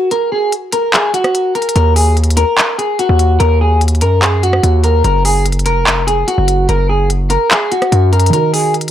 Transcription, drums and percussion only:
0.11 closed hi-hat
0.52 closed hi-hat
0.72 closed hi-hat
0.94 clap, closed hi-hat
1.14 closed hi-hat
1.24 cross-stick, closed hi-hat
1.35 closed hi-hat
1.55 closed hi-hat
1.62 closed hi-hat
1.69 closed hi-hat
1.76 closed hi-hat
1.96 open hi-hat
2.17 closed hi-hat
2.24 closed hi-hat
2.30 closed hi-hat
2.37 closed hi-hat
2.58 clap, closed hi-hat
2.79 closed hi-hat
2.99 closed hi-hat
3.19 closed hi-hat
3.40 closed hi-hat
3.81 closed hi-hat
3.88 closed hi-hat
3.95 closed hi-hat
4.01 closed hi-hat
4.22 clap, closed hi-hat
4.43 closed hi-hat
4.53 cross-stick
4.63 closed hi-hat
4.84 closed hi-hat
5.04 closed hi-hat
5.25 open hi-hat
5.46 closed hi-hat
5.52 closed hi-hat
5.59 closed hi-hat
5.66 closed hi-hat
5.87 clap, closed hi-hat
6.08 closed hi-hat
6.28 closed hi-hat
6.48 closed hi-hat
6.69 closed hi-hat
7.10 closed hi-hat
7.30 closed hi-hat
7.51 clap, closed hi-hat
7.72 closed hi-hat
7.82 cross-stick, closed hi-hat
7.92 closed hi-hat
8.13 closed hi-hat
8.20 closed hi-hat
8.26 closed hi-hat
8.33 closed hi-hat
8.54 open hi-hat
8.74 closed hi-hat
8.81 closed hi-hat

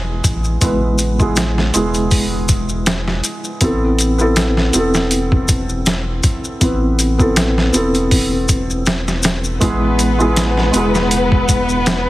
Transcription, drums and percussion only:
0.24 kick, closed hi-hat, maracas
0.44 maracas
0.61 kick, closed hi-hat, maracas
0.98 closed hi-hat, maracas
1.20 kick, maracas
1.36 snare, closed hi-hat, maracas
1.58 snare
1.74 closed hi-hat, maracas
1.94 closed hi-hat, maracas
2.11 kick, open hi-hat, maracas
2.49 kick, closed hi-hat, maracas
2.69 maracas
2.86 snare, closed hi-hat, maracas
3.08 snare
3.24 closed hi-hat, maracas
3.44 maracas
3.61 kick, closed hi-hat, maracas
3.99 closed hi-hat, maracas
4.19 maracas
4.36 snare, closed hi-hat, maracas
4.57 snare
4.73 closed hi-hat, maracas
4.94 snare, maracas
5.11 closed hi-hat, maracas
5.32 kick
5.48 kick, closed hi-hat, maracas
5.69 maracas
5.86 snare, closed hi-hat, maracas
6.23 kick, closed hi-hat, maracas
6.45 maracas
6.61 kick, closed hi-hat, maracas
6.99 closed hi-hat, maracas
7.20 kick, maracas
7.36 snare, closed hi-hat, maracas
7.58 snare
7.74 closed hi-hat, maracas
7.95 closed hi-hat, maracas
8.11 kick, open hi-hat, maracas
8.49 kick, closed hi-hat, maracas
8.70 maracas
8.86 snare, closed hi-hat, maracas
9.08 snare, maracas
9.23 snare, closed hi-hat, maracas
9.44 maracas
9.61 kick, closed hi-hat, maracas
9.99 closed hi-hat, maracas
10.20 maracas
10.36 snare, closed hi-hat, maracas
10.57 snare
10.74 closed hi-hat, maracas
10.95 snare, maracas
11.11 closed hi-hat, maracas
11.32 kick
11.49 kick, closed hi-hat, maracas
11.69 maracas
11.86 snare, closed hi-hat, maracas

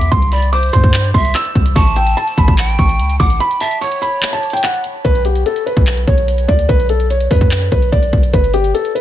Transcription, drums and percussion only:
0.01 closed hi-hat
0.12 kick, closed hi-hat
0.22 closed hi-hat
0.32 closed hi-hat
0.42 closed hi-hat
0.53 closed hi-hat
0.63 closed hi-hat
0.73 kick, closed hi-hat
0.84 kick
0.94 clap, closed hi-hat
1.04 closed hi-hat
1.14 kick, closed hi-hat
1.25 closed hi-hat
1.35 clap, closed hi-hat
1.45 closed hi-hat
1.55 kick, closed hi-hat
1.66 closed hi-hat
1.76 kick, closed hi-hat
1.86 closed hi-hat
1.96 closed hi-hat
2.07 closed hi-hat
2.17 closed hi-hat
2.27 closed hi-hat
2.38 kick, closed hi-hat
2.48 kick
2.58 clap, closed hi-hat
2.69 closed hi-hat
2.79 kick, closed hi-hat
2.89 closed hi-hat
2.99 closed hi-hat
3.09 closed hi-hat
3.20 kick, closed hi-hat
3.30 closed hi-hat
3.40 closed hi-hat
3.51 closed hi-hat
3.60 closed hi-hat
3.71 closed hi-hat
3.82 closed hi-hat
3.92 closed hi-hat
4.03 closed hi-hat
4.23 clap, closed hi-hat
4.33 closed hi-hat
4.43 closed hi-hat
4.50 closed hi-hat
4.57 closed hi-hat
4.64 clap, closed hi-hat
4.74 closed hi-hat
4.84 closed hi-hat
5.05 kick, closed hi-hat
5.15 closed hi-hat
5.25 closed hi-hat
5.35 closed hi-hat
5.46 closed hi-hat
5.56 closed hi-hat
5.67 closed hi-hat
5.77 kick
5.87 clap, closed hi-hat
5.97 closed hi-hat
6.08 kick, closed hi-hat
6.18 closed hi-hat
6.28 closed hi-hat
6.38 closed hi-hat
6.49 kick
6.59 closed hi-hat
6.69 kick, closed hi-hat
6.80 closed hi-hat
6.89 closed hi-hat
7.00 closed hi-hat
7.10 closed hi-hat
7.20 closed hi-hat
7.31 kick, open hi-hat
7.41 kick
7.51 clap, closed hi-hat
7.62 closed hi-hat
7.72 kick, closed hi-hat
7.82 closed hi-hat
7.92 kick, closed hi-hat
8.03 closed hi-hat
8.13 kick
8.23 closed hi-hat
8.33 kick, closed hi-hat
8.44 closed hi-hat
8.53 closed hi-hat
8.64 closed hi-hat
8.75 closed hi-hat
8.85 closed hi-hat
8.96 closed hi-hat

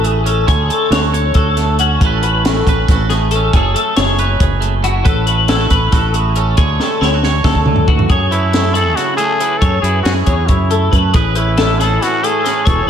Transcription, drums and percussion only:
0.04 closed hi-hat
0.26 closed hi-hat
0.48 kick, closed hi-hat
0.70 closed hi-hat
0.92 snare, closed hi-hat
1.14 closed hi-hat
1.34 kick, closed hi-hat
1.57 snare, closed hi-hat
1.79 closed hi-hat
2.01 kick, closed hi-hat
2.23 closed hi-hat
2.45 snare, closed hi-hat
2.67 kick, closed hi-hat
2.88 kick, snare, closed hi-hat
3.10 snare, closed hi-hat
3.31 closed hi-hat
3.53 kick, closed hi-hat
3.76 closed hi-hat
3.97 snare, closed hi-hat
4.19 closed hi-hat
4.40 kick, closed hi-hat
4.62 closed hi-hat
4.84 closed hi-hat
5.05 kick, closed hi-hat
5.27 closed hi-hat
5.48 snare, closed hi-hat
5.70 kick, closed hi-hat
5.92 kick, snare, closed hi-hat
6.14 closed hi-hat
6.36 closed hi-hat
6.57 kick, closed hi-hat
6.80 snare
7.02 snare
7.23 snare
7.44 kick, snare
7.55 kick
7.66 mid tom
7.76 floor tom
7.88 kick
7.99 floor tom
8.10 kick, closed hi-hat
8.32 closed hi-hat
8.53 snare, closed hi-hat
8.75 closed hi-hat
8.97 snare, closed hi-hat
9.18 closed hi-hat
9.40 closed hi-hat
9.62 kick, closed hi-hat
9.84 closed hi-hat
10.05 snare, closed hi-hat
10.26 kick, closed hi-hat
10.48 kick, closed hi-hat
10.71 closed hi-hat
10.93 kick, closed hi-hat
11.14 kick, closed hi-hat
11.35 closed hi-hat
11.58 snare, closed hi-hat
11.81 snare, closed hi-hat
12.02 snare, closed hi-hat
12.24 closed hi-hat
12.46 snare, closed hi-hat
12.67 kick, closed hi-hat

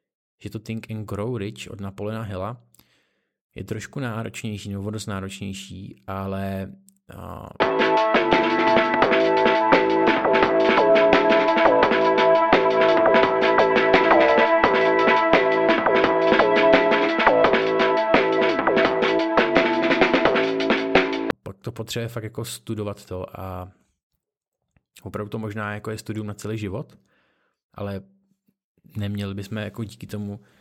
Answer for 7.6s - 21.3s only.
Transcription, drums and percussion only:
7.62 kick, closed hi-hat
7.79 snare, closed hi-hat
7.84 closed hi-hat
7.97 closed hi-hat
8.14 kick, snare, closed hi-hat
8.31 snare, closed hi-hat
8.42 snare
8.50 closed hi-hat
8.58 snare
8.67 closed hi-hat, high tom
8.76 snare, high tom
8.84 closed hi-hat
8.94 mid tom
9.02 kick, closed hi-hat
9.11 snare
9.20 closed hi-hat
9.24 closed hi-hat
9.37 closed hi-hat
9.46 snare
9.55 closed hi-hat
9.72 snare, closed hi-hat
9.90 closed hi-hat
10.07 snare, closed hi-hat
10.17 kick
10.33 snare
10.43 kick, closed hi-hat
10.60 closed hi-hat
10.64 closed hi-hat
10.69 snare
10.77 closed hi-hat
10.95 snare, closed hi-hat
11.13 snare, closed hi-hat
11.30 snare, closed hi-hat
11.39 snare
11.48 closed hi-hat
11.56 snare
11.65 closed hi-hat
11.83 kick, closed hi-hat
11.91 snare
12.01 closed hi-hat
12.04 closed hi-hat
12.18 snare, closed hi-hat
12.35 closed hi-hat
12.52 snare, closed hi-hat
12.70 closed hi-hat
12.80 snare
12.88 closed hi-hat
12.97 kick
13.14 snare
13.23 kick, closed hi-hat
13.41 snare, closed hi-hat
13.44 closed hi-hat
13.59 closed hi-hat
13.76 snare, closed hi-hat
13.93 snare, closed hi-hat
14.02 snare
14.11 closed hi-hat
14.19 snare
14.28 closed hi-hat
14.38 snare
14.46 closed hi-hat
14.64 kick, closed hi-hat
14.74 snare
14.81 closed hi-hat
14.85 closed hi-hat
14.99 closed hi-hat
15.07 snare
15.16 closed hi-hat
15.33 snare, closed hi-hat
15.52 closed hi-hat
15.69 snare, closed hi-hat
15.78 kick
15.95 snare
16.04 kick, closed hi-hat
16.22 closed hi-hat
16.27 closed hi-hat
16.32 snare
16.39 closed hi-hat
16.56 snare, closed hi-hat
16.73 snare, closed hi-hat
16.91 snare, closed hi-hat
17.01 snare
17.09 closed hi-hat
17.18 snare
17.27 closed hi-hat
17.44 kick, closed hi-hat
17.53 snare
17.62 closed hi-hat
17.66 closed hi-hat
17.79 snare, closed hi-hat
17.97 closed hi-hat
18.14 snare, closed hi-hat
18.32 closed hi-hat
18.41 snare
18.49 closed hi-hat
18.59 kick
18.77 snare
18.85 kick, closed hi-hat
19.02 snare, closed hi-hat
19.08 closed hi-hat
19.19 closed hi-hat
19.37 kick, snare, closed hi-hat
19.55 snare, closed hi-hat
19.64 snare
19.73 closed hi-hat
19.82 snare
19.90 snare, closed hi-hat
20.01 snare
20.07 closed hi-hat
20.14 snare
20.25 kick, closed hi-hat
20.35 snare
20.43 closed hi-hat
20.47 closed hi-hat
20.60 closed hi-hat
20.70 snare
20.77 closed hi-hat
20.95 snare, closed hi-hat
21.13 closed hi-hat

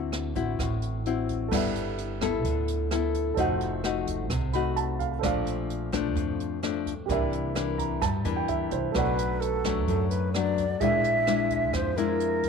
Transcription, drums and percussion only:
0.12 cross-stick, closed hi-hat
0.36 kick, closed hi-hat
0.59 kick, cross-stick, closed hi-hat
0.82 closed hi-hat
1.06 closed hi-hat
1.29 kick, closed hi-hat
1.52 kick, cross-stick, crash
1.76 closed hi-hat
1.98 closed hi-hat
2.21 kick, cross-stick, closed hi-hat
2.45 kick, closed hi-hat
2.68 closed hi-hat
2.91 cross-stick, closed hi-hat
3.14 kick, closed hi-hat
3.37 kick, closed hi-hat
3.61 closed hi-hat
3.84 cross-stick, closed hi-hat
4.07 kick, closed hi-hat
4.30 kick, cross-stick, closed hi-hat
4.53 closed hi-hat
4.76 closed hi-hat
5.00 kick, closed hi-hat
5.23 kick, cross-stick, closed hi-hat
5.47 closed hi-hat
5.70 closed hi-hat
5.93 kick, cross-stick, closed hi-hat
6.16 kick, closed hi-hat
6.40 closed hi-hat
6.63 cross-stick, closed hi-hat
6.86 kick, closed hi-hat
7.09 kick, closed hi-hat
7.33 closed hi-hat
7.56 cross-stick, closed hi-hat
7.79 kick, closed hi-hat
8.02 kick, cross-stick, closed hi-hat
8.25 closed hi-hat
8.48 closed hi-hat
8.71 kick, closed hi-hat
8.95 kick, cross-stick, closed hi-hat
9.18 closed hi-hat
9.42 closed hi-hat
9.64 kick, cross-stick, closed hi-hat
9.88 kick, closed hi-hat
10.11 closed hi-hat
10.34 cross-stick, closed hi-hat
10.58 kick, closed hi-hat
10.81 kick, closed hi-hat
11.04 closed hi-hat
11.27 cross-stick, closed hi-hat
11.50 kick, closed hi-hat
11.73 kick, cross-stick, closed hi-hat
11.97 closed hi-hat
12.20 closed hi-hat
12.43 kick, closed hi-hat

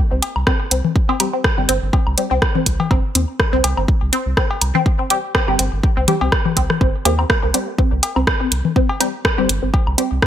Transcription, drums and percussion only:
0.22 closed hi-hat, cowbell
0.36 low woodblock
0.47 kick, cross-stick
0.71 closed hi-hat
0.85 low conga
0.96 kick
1.09 cowbell
1.20 closed hi-hat, low woodblock
1.44 kick, cross-stick
1.69 closed hi-hat
1.93 kick, cowbell
2.07 low woodblock
2.18 closed hi-hat
2.42 kick, cross-stick
2.55 low conga
2.66 kick, closed hi-hat
2.80 cowbell, low conga
2.91 kick, low woodblock
3.15 closed hi-hat
3.40 kick, cross-stick
3.64 closed hi-hat, cowbell
3.77 low woodblock
3.88 kick
4.13 closed hi-hat
4.37 kick, cross-stick
4.51 cowbell
4.62 closed hi-hat, low woodblock
4.75 low conga
4.86 kick
5.10 closed hi-hat
5.35 kick, cross-stick, cowbell
5.48 low woodblock
5.59 closed hi-hat
5.83 kick
6.08 closed hi-hat, low conga
6.21 cowbell
6.32 kick, cross-stick, low woodblock
6.46 low conga
6.57 kick, closed hi-hat
6.70 cross-stick, low conga
6.81 kick
7.05 closed hi-hat, cowbell
7.19 low woodblock
7.30 kick, cross-stick
7.54 closed hi-hat
7.79 kick
8.03 closed hi-hat, cowbell
8.16 low woodblock
8.27 kick, cross-stick
8.52 closed hi-hat
8.65 low conga
8.76 kick
8.89 cowbell
9.01 closed hi-hat, low woodblock
9.25 kick, cross-stick
9.49 closed hi-hat
9.74 kick, cowbell
9.87 low woodblock
9.98 closed hi-hat
10.22 kick, cross-stick

